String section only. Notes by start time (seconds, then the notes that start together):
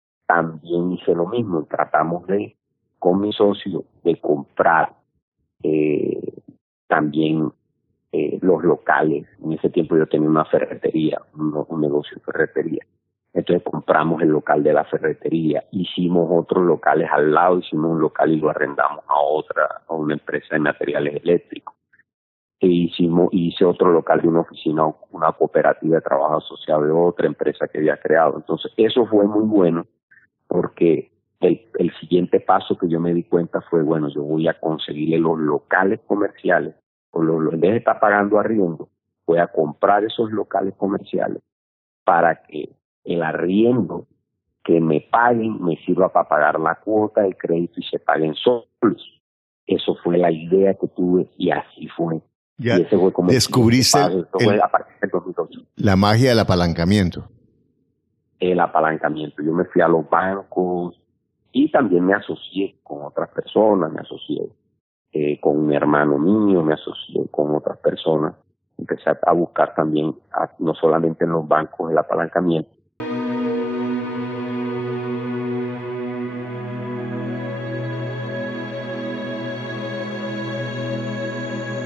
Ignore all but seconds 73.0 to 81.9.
Already playing: B2 B3 D#4 A#4
73.20 F#4
76.24 G#3 E4
77.28 C#5